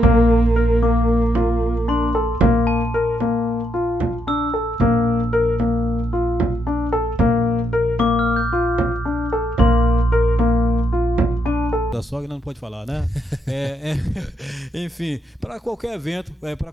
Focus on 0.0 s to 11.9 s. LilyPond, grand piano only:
\new Staff \with { instrumentName = "Grand piano" } { \time 9/8 \key bes \lydian \tempo 4. = 75 bes4 bes'8 bes4 f'4 d'8 a'8 | bes4 bes'8 bes4 f'4 d'8 a'8 | bes4 bes'8 bes4 f'4 d'8 a'8 | bes4 bes'8 bes4 f'4 d'8 a'8 |
bes4 bes'8 bes4 f'4 d'8 a'8 | }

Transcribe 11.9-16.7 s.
da sogra não pode falar, né? é, é, enfim, para qualquer evento, é, para